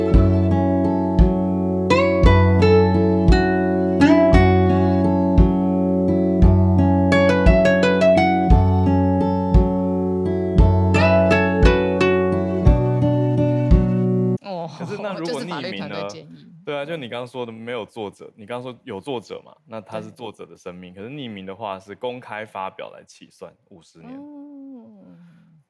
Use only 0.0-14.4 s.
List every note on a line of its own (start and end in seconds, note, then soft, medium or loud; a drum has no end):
0.00 0.13 F#2 medium
0.00 1.19 F#3 medium
0.00 0.50 C#4 medium
0.00 0.14 E4 medium
0.00 0.46 A4 medium
0.00 0.84 A4 medium
0.14 2.24 F#2 medium
0.14 1.90 E4 medium
0.14 kick medium
0.51 2.59 C#4 medium
0.84 2.25 A4 medium
1.19 3.28 F#3 medium
1.19 kick medium
1.90 2.94 E4 soft
1.90 2.23 C#5 medium
2.23 4.33 F#2 medium
2.23 5.04 A4 medium
2.23 2.58 B4 medium
2.23 kick medium
2.59 3.99 C#4 medium
2.59 3.28 A4 medium
2.94 4.34 E4 medium
3.28 5.38 F#3 medium
3.28 3.97 F#4 medium
3.28 kick medium
4.00 4.69 C#4 medium
4.00 4.33 E4 medium
4.33 6.42 F#2 medium
4.33 6.08 E4 medium
4.33 5.01 F#4 medium
4.33 kick medium
4.69 6.77 C#4 medium
5.04 6.43 A4 medium
5.38 7.47 F#3 medium
5.38 kick medium
6.08 8.15 E4 medium
6.42 8.49 F#2 medium
6.42 7.13 A4 medium
6.42 kick medium
6.78 8.47 C#4 medium
7.12 8.51 A4 medium
7.12 7.28 C#5 medium
7.29 7.46 B4 medium
7.46 9.54 F#3 medium
7.46 7.63 E5 medium
7.46 kick medium
7.65 7.81 C#5 medium
7.83 7.99 B4 medium
8.01 8.16 E5 medium
8.16 8.46 E4 medium
8.16 8.84 F#5 medium
8.50 10.57 F#2 medium
8.50 9.20 A4 medium
8.50 kick medium
8.86 10.94 C#4 medium
9.21 10.59 A4 medium
9.54 11.62 F#3 medium
9.54 kick medium
10.25 12.31 E4 soft
10.58 12.65 F#2 medium
10.58 11.30 A4 medium
10.58 kick medium
10.94 12.63 C#4 medium
10.94 11.28 B4 medium
10.94 11.28 E5 medium
11.31 11.61 A4 medium
11.31 12.68 A4 medium
11.31 11.63 C#5 medium
11.63 13.71 F#3 medium
11.63 11.96 F#4 medium
11.63 11.97 B4 medium
11.63 kick medium
12.01 14.03 F#4 medium
12.32 12.62 E4 medium
12.65 14.37 B2 medium
12.65 13.01 D4 medium
12.65 kick medium
13.02 13.37 D4 medium
13.38 14.37 D4 medium
13.71 14.37 F#3 medium
13.71 kick medium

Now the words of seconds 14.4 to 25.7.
哦，可是那 如果匿名呢？对啊，就你刚刚说的没有作者，你刚刚说有作者嘛？那他是作者的生命，可是匿名的话是公开发表来起算五十年。哦，